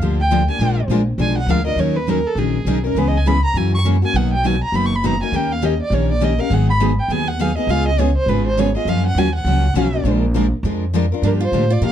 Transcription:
0.00 upright bass D2, steel-string acoustic guitar D3 F3 A#3 D4 G4
0.21 violin G5
0.31 steel-string acoustic guitar D3 F3 A#3 D4 G4
0.48 steel-string acoustic guitar A#3 D4 G4, violin G#5
0.59 upright bass A#1, steel-string acoustic guitar F3 G#3 D4 F4 A#4
0.88 upright bass A#1, steel-string acoustic guitar F3 G#3 D4 F4 A#4
1.18 upright bass B1, steel-string acoustic guitar F3 G#3 D4 F4 A#4, violin G#5
1.38 violin F#5
1.47 upright bass D2, steel-string acoustic guitar F3 G#3 D4 F4 A#4, violin F5
1.65 steel-string acoustic guitar D4 F4 A#4, violin D#5
1.76 upright bass D#2, steel-string acoustic guitar D#3 F#3 C#4 D#4 A#4
1.80 violin C#5
1.96 violin B4
2.08 steel-string acoustic guitar D#3 F#3 C#4 D#4 A#4, violin A#4
2.27 violin A4
2.35 upright bass A#1, steel-string acoustic guitar D#3 F#3 C#4 D#4 A#4, violin G#4
2.65 upright bass B1, steel-string acoustic guitar D#3 F#3 C#4 D#4 A#4
2.84 steel-string acoustic guitar C#4 D#4 A#4, violin A#4
2.95 upright bass C#2, steel-string acoustic guitar C#3 E3 G#3 B3 C#4 E4 G#4, violin B4
3.08 violin D#5
3.17 violin G#5
3.26 steel-string acoustic guitar C#3 E3 G#3 B3 C#4 E4 G#4, violin B5
3.45 violin A#5
3.54 upright bass F#2, steel-string acoustic guitar C#3 E3 F#3 A#3 C#4 E4 F#4 A#4, violin G#5
3.75 violin C#6
3.84 steel-string acoustic guitar C#3 E3 F#3 A#3 C#4 E4 F#4 A#4
4.02 steel-string acoustic guitar A#3 C#4 F#4, violin G#5
4.14 upright bass B1, steel-string acoustic guitar B2 D#3 F#3 A#3 B3 D#4 F#4 A#4, violin F#5
4.33 violin G5
4.44 steel-string acoustic guitar B2 D#3 F#3 A#3 B3 D#4 F#4 A#4, violin G#5
4.63 violin A#5
4.72 upright bass F#1, steel-string acoustic guitar B2 D#3 F#3 A#3 B3 D#4 F#4 A#4, violin B5
4.86 violin C#6
4.96 violin B5
5.03 steel-string acoustic guitar B2 D#3 F#3 A#3 B3 D#4 F#4 A#4, violin A#5
5.21 steel-string acoustic guitar A#3 D#4 F#4, violin G#5
5.32 upright bass D#2, steel-string acoustic guitar D#3 A#3 C#4 G4 A#4
5.36 violin G5
5.52 violin F5
5.62 steel-string acoustic guitar D#3 A#3 C#4 G4 A#4, violin D#5
5.82 violin D5
5.90 upright bass A#1, steel-string acoustic guitar D#3 A#3 C#4 G4 A#4
5.94 violin C#5
6.12 violin D5
6.21 steel-string acoustic guitar D#3 A#3 C#4 G4 A#4, violin D#5
6.38 steel-string acoustic guitar C#4 G4 A#4, violin F5
6.50 upright bass G#1, steel-string acoustic guitar D#3 F#3 B3 D#4 G#4, violin F#5
6.70 violin B5
6.80 steel-string acoustic guitar D#3 F#3 B3 D#4 G#4
6.99 violin G5
7.08 upright bass D#2, steel-string acoustic guitar D#3 F#3 B3 D#4 G#4, violin G#5
7.28 violin F#5
7.39 steel-string acoustic guitar D#3 F#3 B3 D#4 G#4, violin F5
7.56 steel-string acoustic guitar B3 D#4 G#4, violin D#5
7.67 upright bass C#2, steel-string acoustic guitar C#3 G#3 B3 F4 G#4, violin F5
7.88 violin D#5
7.98 steel-string acoustic guitar C#3 G#3 B3 F4 G#4, violin C#5
8.17 violin C5
8.26 upright bass G#1, steel-string acoustic guitar C#3 G#3 B3 F4 G#4, violin B4
8.47 violin C5
8.57 steel-string acoustic guitar C#3 G#3 B3 F4 G#4, violin C#5
8.75 steel-string acoustic guitar B3 F4 G#4, violin D#5
8.85 upright bass F#2, steel-string acoustic guitar C#3 F3 F#3 A#3 C#4 F4 F#4 A#4, violin F5
9.06 violin F#5
9.15 upright bass D#2, steel-string acoustic guitar C#3 F3 F#3 A#3 C#4 F4 F#4 A#4, violin G#5
9.35 violin F#5
9.44 upright bass C#2, steel-string acoustic guitar C#3 F3 F#3 A#3 C#4 F4 F#4 A#4
9.74 upright bass B1, steel-string acoustic guitar C#3 F3 F#3 A#3 C#4 F4 F#4 A#4
9.93 steel-string acoustic guitar A#3 C#4 F#4
10.04 upright bass A#1, steel-string acoustic guitar F3 G#3 D4 F4 A#4
10.34 steel-string acoustic guitar F3 G#3 D4 F4 A#4
10.63 upright bass F2, steel-string acoustic guitar F3 G#3 D4 F4 A#4
10.94 steel-string acoustic guitar F3 G#3 D4 F4 A#4
11.12 steel-string acoustic guitar D4 F4 A#4
11.22 upright bass G2, steel-string acoustic guitar D3 F3 A#3 D4 G4, violin A#4
11.40 steel-string acoustic guitar F4, violin C5
11.52 upright bass A2, steel-string acoustic guitar D3 F3 A#3 D4 G4
11.70 steel-string acoustic guitar F4, violin D5
11.81 upright bass A#2, steel-string acoustic guitar D3 F3 A#3 D4 G4 A#4
11.85 violin F5

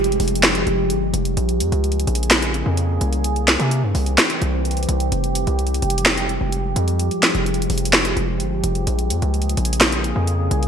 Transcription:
Already playing: 808-style bass F1, ambient pad F3 G#3 G4
0.04 closed hi-hat
0.12 closed hi-hat
0.20 808-style bass F1, closed hi-hat, open hi-hat
0.28 closed hi-hat
0.35 closed hi-hat
0.43 snare, clap, closed hi-hat
0.55 closed hi-hat
0.67 808-style bass F1, closed hi-hat
0.90 808-style bass G1, closed hi-hat
1.14 808-style bass F1, closed hi-hat
1.25 closed hi-hat
1.37 808-style bass A#1, ambient pad C#3 A#3 G#4, closed hi-hat
1.49 closed hi-hat
1.60 808-style bass F2, closed hi-hat
1.72 808-style bass C#2, closed hi-hat
1.84 closed hi-hat
1.92 closed hi-hat
2.00 closed hi-hat
2.07 808-style bass A#1, closed hi-hat
2.15 closed hi-hat
2.23 closed hi-hat
2.31 snare, clap, closed hi-hat
2.42 closed hi-hat
2.54 closed hi-hat
2.66 808-style bass F2
2.77 closed hi-hat
3.01 808-style bass C2, closed hi-hat
3.13 closed hi-hat
3.24 ambient pad E3 C4 G4, closed hi-hat
3.36 closed hi-hat
3.48 snare, clap, closed hi-hat
3.60 808-style bass C3, closed hi-hat
3.71 closed hi-hat
3.83 808-style bass G2
3.95 808-style bass C2, open hi-hat
4.06 closed hi-hat
4.18 snare, clap, closed hi-hat
4.30 closed hi-hat
4.42 808-style bass C2, closed hi-hat
4.65 closed hi-hat
4.71 closed hi-hat
4.77 closed hi-hat
4.83 closed hi-hat
4.89 808-style bass C2, closed hi-hat
5.00 closed hi-hat
5.12 808-style bass F1, ambient pad F3 G#3, closed hi-hat
5.24 closed hi-hat
5.35 closed hi-hat
5.47 808-style bass C2, closed hi-hat
5.59 closed hi-hat
5.67 closed hi-hat
5.74 closed hi-hat
5.82 808-style bass F1, closed hi-hat
5.90 closed hi-hat
5.98 closed hi-hat
6.06 snare, clap, closed hi-hat
6.17 closed hi-hat
6.29 closed hi-hat
6.41 808-style bass F1
6.52 closed hi-hat
6.76 808-style bass F2, closed hi-hat
6.88 closed hi-hat
6.99 closed hi-hat
7.11 closed hi-hat
7.23 snare, clap, closed hi-hat
7.35 808-style bass F1, closed hi-hat
7.46 closed hi-hat
7.54 closed hi-hat
7.62 closed hi-hat
7.70 808-style bass F1, closed hi-hat, open hi-hat
7.78 closed hi-hat
7.85 closed hi-hat
7.93 snare, clap, closed hi-hat
8.05 closed hi-hat
8.17 808-style bass F1, closed hi-hat
8.40 808-style bass G1, closed hi-hat
8.64 808-style bass F1, closed hi-hat
8.75 closed hi-hat
8.87 808-style bass A#1, ambient pad C#3 A#3 G#4, closed hi-hat
8.99 closed hi-hat
9.10 808-style bass F2, closed hi-hat
9.22 808-style bass C#2, closed hi-hat
9.34 closed hi-hat
9.42 closed hi-hat
9.49 closed hi-hat
9.57 808-style bass A#1, closed hi-hat
9.65 closed hi-hat
9.73 closed hi-hat
9.81 snare, clap, closed hi-hat
9.92 closed hi-hat
10.04 closed hi-hat
10.16 808-style bass F2
10.27 closed hi-hat
10.51 808-style bass C2, closed hi-hat
10.63 closed hi-hat

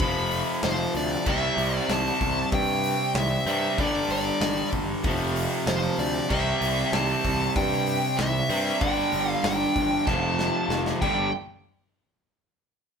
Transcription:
Already playing: lead electric guitar B5
0.00 picked electric bass F1, overdriven electric guitar F2 C3 F3, kick, open hi-hat
0.31 open hi-hat
0.63 picked electric bass F1, lead electric guitar C5, snare, open hi-hat
0.95 picked electric bass D2, lead electric guitar D5, open hi-hat
1.26 picked electric bass C2, overdriven electric guitar C3 G3 C4, lead electric guitar E5, kick, crash
1.57 picked electric bass C2, open hi-hat
1.77 lead electric guitar D5
1.89 picked electric bass C2, lead electric guitar A5, snare, open hi-hat
2.21 picked electric bass C2, kick, open hi-hat
2.52 picked electric bass G2, lead electric guitar G5, kick, open hi-hat
2.84 open hi-hat
3.15 picked electric bass C2, lead electric guitar E5, snare, open hi-hat
3.46 picked electric bass G2, overdriven electric guitar G3 C4, lead electric guitar E5, open hi-hat
3.50 overdriven electric guitar C3
3.78 picked electric bass G1, overdriven electric guitar G2 D3 G3, lead electric guitar D5, kick, open hi-hat
4.09 picked electric bass G1, lead electric guitar D5, open hi-hat
4.41 picked electric bass G1, snare, open hi-hat
4.72 picked electric bass G1, kick, open hi-hat
5.03 picked electric bass F1, overdriven electric guitar F2 C3 F3, kick, open hi-hat
5.36 open hi-hat
5.66 picked electric bass F1, lead electric guitar C5, snare, open hi-hat
5.98 picked electric bass D2, lead electric guitar D5, open hi-hat
6.29 picked electric bass C2, overdriven electric guitar C3 G3 C4, lead electric guitar E5, kick, crash
6.61 picked electric bass C2, open hi-hat
6.92 picked electric bass C2, lead electric guitar A5, snare, open hi-hat
7.25 picked electric bass C2, kick, open hi-hat
7.56 picked electric bass G2, lead electric guitar G5, kick, open hi-hat
7.87 open hi-hat
8.18 picked electric bass C2, lead electric guitar E5, snare, open hi-hat
8.50 picked electric bass G2, overdriven electric guitar G3 C4, open hi-hat
8.54 overdriven electric guitar C3
8.80 picked electric bass G1, overdriven electric guitar G2 D3 G3, lead electric guitar G5, kick, open hi-hat
9.12 picked electric bass G1, open hi-hat
9.31 lead electric guitar F5
9.43 picked electric bass G1, lead electric guitar G5, snare, open hi-hat
9.76 picked electric bass G1, kick, open hi-hat
10.06 picked electric bass F1, overdriven electric guitar F2 C3 F3, lead electric guitar A5, kick, snare
10.39 snare
10.69 picked electric bass F1, snare
10.86 snare
11.01 picked electric bass G1, overdriven electric guitar G2 D3 G3, lead electric guitar G5, kick, crash

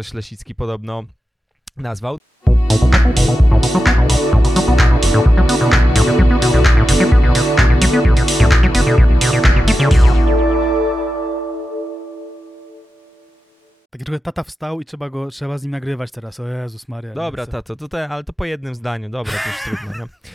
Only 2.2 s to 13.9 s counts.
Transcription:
2.47 analog synth bass B1, acid bass B2, string section D3 B3 F#4, analog synth pad E4, kick
2.70 acid bass A2, open hi-hat
2.82 analog synth bass B1, acid bass B2
2.93 acid bass F#3, kick, clap
3.05 acid bass B3, analog synth pad A4
3.17 analog synth bass F#1, acid bass B2, open hi-hat
3.28 acid bass B2
3.40 kick
3.51 analog synth bass B1, acid bass A2, analog synth pad D5
3.63 acid bass B2, open hi-hat
3.75 acid bass F#3
3.86 analog synth bass B1, acid bass B3, kick, clap
3.98 acid bass B2
4.09 acid bass B2, open hi-hat
4.33 analog synth bass B1, acid bass A2, kick
4.44 acid bass B2, open hi-hat
4.56 acid bass F#3, open hi-hat
4.68 analog synth bass B1, acid bass B3
4.79 acid bass B2, kick, clap
4.91 acid bass B2
5.03 analog synth bass F#1, open hi-hat
5.14 acid bass A2
5.26 acid bass B2, kick
5.37 analog synth bass B1, acid bass F#3
5.49 acid bass B3, open hi-hat
5.61 acid bass B2
5.72 analog synth bass B1, acid bass B2, kick, clap
5.96 acid bass A2, open hi-hat
6.07 acid bass B2
6.19 analog synth bass B1, acid bass F#3, kick
6.31 acid bass B3
6.42 acid bass B2, open hi-hat
6.54 analog synth bass B1, acid bass B2
6.65 kick, clap
6.77 acid bass A2
6.89 analog synth bass F#1, acid bass B2, open hi-hat
7.00 acid bass F#3
7.12 acid bass B3, kick
7.23 analog synth bass B1, acid bass B2
7.35 acid bass B2, open hi-hat
7.58 analog synth bass B1, acid bass A2, kick, clap
7.70 acid bass B2
7.82 acid bass F#3, open hi-hat
7.93 acid bass B3
8.05 analog synth bass B1, acid bass B2, kick
8.17 acid bass B2, open hi-hat
8.28 open hi-hat
8.40 analog synth bass B1, acid bass A2
8.51 acid bass B2, kick, clap
8.63 acid bass F#3
8.75 analog synth bass F#1, acid bass B3, open hi-hat
8.87 acid bass B2
8.98 acid bass B2, kick
9.10 analog synth bass B1
9.21 acid bass B2, open hi-hat
9.33 acid bass B2
9.44 analog synth bass F#1, acid bass B2, kick, clap
9.56 acid bass B2
9.68 acid bass A3, open hi-hat
9.79 acid bass C#3
9.91 analog synth bass B1, acid bass B2, string section D3 B3 F#4, analog synth pad E4, kick, floor tom, open hi-hat
9.98 analog synth pad A4
10.05 analog synth pad D5

